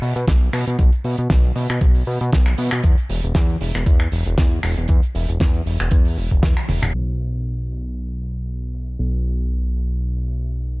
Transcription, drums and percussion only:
0.02 open hi-hat loud
0.16 closed hi-hat medium
0.28 kick loud
0.28 snare loud
0.28 closed hi-hat medium
0.53 finger snap medium
0.53 open hi-hat loud
0.67 closed hi-hat medium
0.79 kick loud
0.79 closed hi-hat medium
0.93 closed hi-hat medium
1.04 open hi-hat loud
1.18 closed hi-hat medium
1.30 kick loud
1.30 snare loud
1.30 closed hi-hat medium
1.44 closed hi-hat medium
1.56 open hi-hat loud
1.69 finger snap medium
1.69 closed hi-hat medium
1.81 kick loud
1.81 closed hi-hat medium
1.95 open hi-hat medium
2.07 open hi-hat loud
2.21 closed hi-hat medium
2.33 kick loud
2.33 snare loud
2.33 closed hi-hat medium
2.46 finger snap medium
2.58 open hi-hat loud
2.71 finger snap medium
2.71 closed hi-hat medium
2.83 kick loud
2.83 closed hi-hat medium
2.98 closed hi-hat medium
3.10 open hi-hat loud
3.24 closed hi-hat medium
3.35 kick loud
3.35 snare loud
3.35 closed hi-hat medium
3.49 closed hi-hat soft
3.61 open hi-hat loud
3.75 finger snap medium
3.75 closed hi-hat medium
3.86 kick loud
3.86 closed hi-hat medium
4.00 finger snap medium
4.12 open hi-hat loud
4.26 closed hi-hat medium
4.38 kick loud
4.38 snare loud
4.38 closed hi-hat medium
4.63 finger snap medium
4.63 open hi-hat loud
4.78 closed hi-hat medium
4.88 kick loud
4.88 closed hi-hat medium
5.03 closed hi-hat medium
5.15 open hi-hat loud
5.29 closed hi-hat medium
5.40 kick loud
5.40 snare loud
5.40 closed hi-hat medium
5.54 closed hi-hat medium
5.67 open hi-hat loud
5.80 finger snap medium
5.80 closed hi-hat medium
5.91 kick loud
5.91 closed hi-hat medium
6.05 open hi-hat medium
6.18 open hi-hat medium
6.31 kick medium
6.31 closed hi-hat medium
6.43 kick loud
6.43 snare loud
6.43 closed hi-hat medium
6.57 finger snap medium
6.57 closed hi-hat medium
6.69 open hi-hat loud
6.69 high tom medium
6.82 finger snap medium
6.82 closed hi-hat medium
6.82 mid tom medium
6.94 crash medium
7.20 open hi-hat loud
7.20 shaker medium
7.35 shaker soft
7.46 shaker soft
7.60 shaker soft
7.71 open hi-hat loud
7.71 shaker medium
7.85 shaker soft
7.97 shaker soft
8.11 shaker soft
8.23 open hi-hat medium
8.23 shaker medium
8.37 shaker soft
8.49 shaker medium
8.63 shaker soft
8.74 open hi-hat medium
8.74 shaker medium
8.88 shaker soft
9.00 shaker medium
9.15 shaker soft
9.25 open hi-hat loud
9.25 shaker medium
9.40 shaker soft
9.51 shaker medium
9.65 shaker soft
9.76 open hi-hat medium
9.76 shaker medium
9.91 shaker soft
10.03 shaker soft
10.16 open hi-hat medium
10.16 shaker soft
10.28 open hi-hat medium
10.28 shaker medium
10.42 shaker soft
10.54 shaker medium
10.68 shaker soft

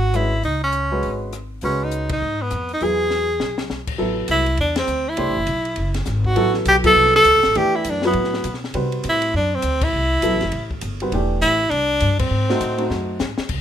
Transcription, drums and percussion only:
0.14 cross-stick medium
0.14 closed hi-hat soft
0.43 open hi-hat soft
0.72 closed hi-hat soft
1.03 open hi-hat soft
1.33 cross-stick medium
1.33 closed hi-hat medium
1.61 open hi-hat soft
1.91 closed hi-hat medium
2.09 kick medium
2.09 ride medium
2.51 cross-stick medium
2.51 closed hi-hat medium
2.69 open hi-hat soft
2.81 open hi-hat soft
3.11 snare soft
3.40 snare medium
3.58 snare medium
3.70 snare medium
3.87 kick medium
3.87 crash medium
4.28 hi-hat pedal medium
4.28 ride medium
4.46 ride soft
4.57 ride medium
4.76 snare medium
4.76 ride medium
4.87 hi-hat pedal medium
5.17 ride medium
5.47 hi-hat pedal soft
5.47 ride medium
5.65 ride soft
5.76 ride medium
5.94 snare soft
5.94 ride medium
6.05 snare soft
6.05 hi-hat pedal medium
6.24 kick medium
6.36 ride medium
6.54 snare soft
6.65 hi-hat pedal medium
6.65 ride medium
6.84 kick medium
6.84 crash medium
7.05 snare soft
7.15 snare soft
7.24 hi-hat pedal medium
7.24 ride medium
7.43 snare medium
7.43 ride soft
7.55 ride medium
7.84 hi-hat pedal medium
7.84 ride medium
8.02 snare medium
8.13 ride medium
8.24 snare soft
8.34 snare soft
8.44 hi-hat pedal medium
8.44 ride medium
8.54 snare soft
8.64 snare soft
8.74 ride medium
8.92 ride soft
9.04 hi-hat pedal medium
9.04 ride medium
9.22 ride medium
9.62 hi-hat pedal medium
9.62 ride medium
9.81 kick medium
9.81 crash medium
10.22 hi-hat pedal medium
10.22 ride medium
10.41 snare soft
10.41 ride soft
10.52 ride medium
10.71 kick medium
10.81 hi-hat pedal soft
10.81 ride medium
11.00 ride soft
11.12 ride medium
11.42 hi-hat pedal medium
11.42 ride medium
11.71 ride medium
12.00 hi-hat pedal medium
12.00 ride medium
12.19 kick medium
12.19 crash medium
12.50 snare medium
12.61 hi-hat pedal medium
12.61 ride medium
12.78 ride soft
12.90 snare soft
13.19 snare medium
13.19 hi-hat pedal medium
13.38 snare medium
13.49 kick medium
13.49 crash medium

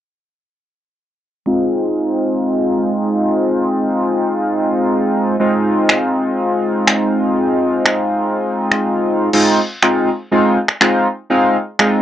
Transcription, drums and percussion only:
5.89 finger snap loud
6.88 finger snap loud
7.86 finger snap loud
8.72 finger snap medium
9.33 crash medium
9.82 finger snap loud
10.68 finger snap medium
10.81 finger snap loud
11.79 finger snap loud

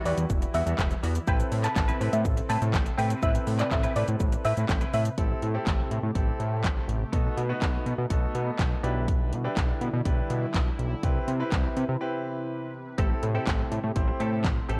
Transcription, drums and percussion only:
0.06 open hi-hat medium
0.06 shaker medium
0.18 closed hi-hat medium
0.18 shaker medium
0.30 kick loud
0.30 shaker medium
0.42 closed hi-hat medium
0.42 shaker medium
0.54 open hi-hat medium
0.54 shaker medium
0.67 closed hi-hat medium
0.67 shaker medium
0.79 kick loud
0.79 snare medium
0.79 clap loud
0.79 shaker medium
0.91 closed hi-hat medium
0.91 shaker medium
1.03 open hi-hat medium
1.03 shaker medium
1.15 closed hi-hat medium
1.15 shaker medium
1.27 kick loud
1.27 shaker medium
1.40 closed hi-hat medium
1.40 shaker medium
1.52 open hi-hat medium
1.52 shaker medium
1.64 clap medium
1.64 closed hi-hat medium
1.64 shaker medium
1.76 kick loud
1.76 snare medium
1.76 clap loud
1.76 shaker medium
1.89 closed hi-hat medium
1.89 shaker medium
2.01 open hi-hat medium
2.01 shaker medium
2.13 closed hi-hat medium
2.13 shaker medium
2.25 kick loud
2.25 shaker medium
2.37 closed hi-hat medium
2.37 shaker medium
2.50 open hi-hat medium
2.50 shaker medium
2.62 closed hi-hat medium
2.62 shaker medium
2.74 kick loud
2.74 snare medium
2.74 clap loud
2.74 shaker medium
2.86 closed hi-hat medium
2.86 shaker soft
2.99 open hi-hat medium
2.99 shaker medium
3.10 closed hi-hat medium
3.10 shaker medium
3.23 kick loud
3.23 shaker medium
3.35 closed hi-hat medium
3.35 shaker medium
3.47 open hi-hat medium
3.47 shaker medium
3.59 clap medium
3.59 closed hi-hat medium
3.59 shaker medium
3.71 kick loud
3.71 snare medium
3.71 clap loud
3.71 shaker medium
3.83 closed hi-hat medium
3.83 shaker soft
3.96 open hi-hat medium
3.96 shaker medium
4.08 closed hi-hat medium
4.08 shaker medium
4.20 kick loud
4.20 shaker medium
4.32 closed hi-hat medium
4.32 shaker medium
4.44 open hi-hat medium
4.44 shaker medium
4.57 closed hi-hat medium
4.57 shaker medium
4.69 kick loud
4.69 snare medium
4.69 clap loud
4.69 shaker medium
4.81 closed hi-hat soft
4.81 shaker soft
4.94 open hi-hat medium
4.94 shaker medium
5.05 closed hi-hat medium
5.05 shaker medium
5.18 kick loud
5.18 closed hi-hat medium
5.42 closed hi-hat medium
5.67 kick loud
5.67 snare medium
5.67 clap loud
5.67 closed hi-hat medium
5.91 closed hi-hat medium
6.15 kick loud
6.15 closed hi-hat medium
6.40 closed hi-hat medium
6.64 kick loud
6.64 snare medium
6.64 clap loud
6.64 closed hi-hat medium
6.89 closed hi-hat medium
7.13 kick loud
7.13 closed hi-hat medium
7.37 closed hi-hat medium
7.62 kick loud
7.62 snare medium
7.62 clap loud
7.62 closed hi-hat medium
7.86 closed hi-hat medium
8.10 kick loud
8.10 closed hi-hat medium
8.35 closed hi-hat medium
8.59 kick loud
8.59 snare medium
8.59 clap loud
8.59 closed hi-hat medium
8.84 closed hi-hat medium
9.08 kick loud
9.08 closed hi-hat medium
9.33 closed hi-hat medium
9.57 kick loud
9.57 snare medium
9.57 clap loud
9.57 closed hi-hat medium
9.81 closed hi-hat medium
10.05 kick loud
10.05 closed hi-hat medium
10.30 closed hi-hat medium
10.54 kick loud
10.54 snare medium
10.54 clap loud
10.54 closed hi-hat medium
10.79 closed hi-hat medium
11.03 kick loud
11.03 closed hi-hat medium
11.28 closed hi-hat medium
11.52 kick loud
11.52 snare medium
11.52 clap loud
11.52 closed hi-hat medium
11.77 closed hi-hat soft
12.98 kick loud
12.98 closed hi-hat medium
13.23 closed hi-hat medium
13.47 kick loud
13.47 snare medium
13.47 clap loud
13.47 closed hi-hat medium
13.72 closed hi-hat medium
13.96 kick loud
13.96 closed hi-hat medium
14.20 closed hi-hat medium
14.45 kick loud
14.45 snare medium
14.45 clap loud
14.45 closed hi-hat medium
14.69 closed hi-hat medium

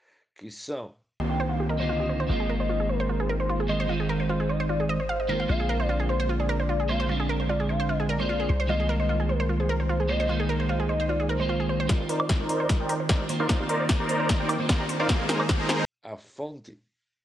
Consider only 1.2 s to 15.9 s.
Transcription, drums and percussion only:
11.89 kick medium
11.89 snare soft
11.89 closed hi-hat medium
12.09 closed hi-hat medium
12.20 high woodblock medium
12.29 kick loud
12.29 snare soft
12.29 closed hi-hat medium
12.49 closed hi-hat medium
12.69 kick medium
12.69 snare medium
12.69 closed hi-hat medium
12.89 closed hi-hat medium
13.09 kick loud
13.09 snare medium
13.09 closed hi-hat medium
13.29 closed hi-hat medium
13.49 kick medium
13.49 snare medium
13.49 closed hi-hat medium
13.69 closed hi-hat medium
13.89 kick loud
13.89 snare medium
13.89 closed hi-hat medium
14.09 closed hi-hat medium
14.29 kick loud
14.29 snare medium
14.29 closed hi-hat medium
14.49 closed hi-hat medium
14.49 high woodblock medium
14.69 kick loud
14.69 snare medium
14.69 closed hi-hat medium
14.89 closed hi-hat medium
15.09 kick medium
15.09 snare medium
15.09 closed hi-hat medium
15.29 snare medium
15.29 closed hi-hat medium
15.40 high woodblock medium
15.49 kick loud
15.49 snare medium
15.49 closed hi-hat medium
15.69 snare medium
15.69 closed hi-hat medium

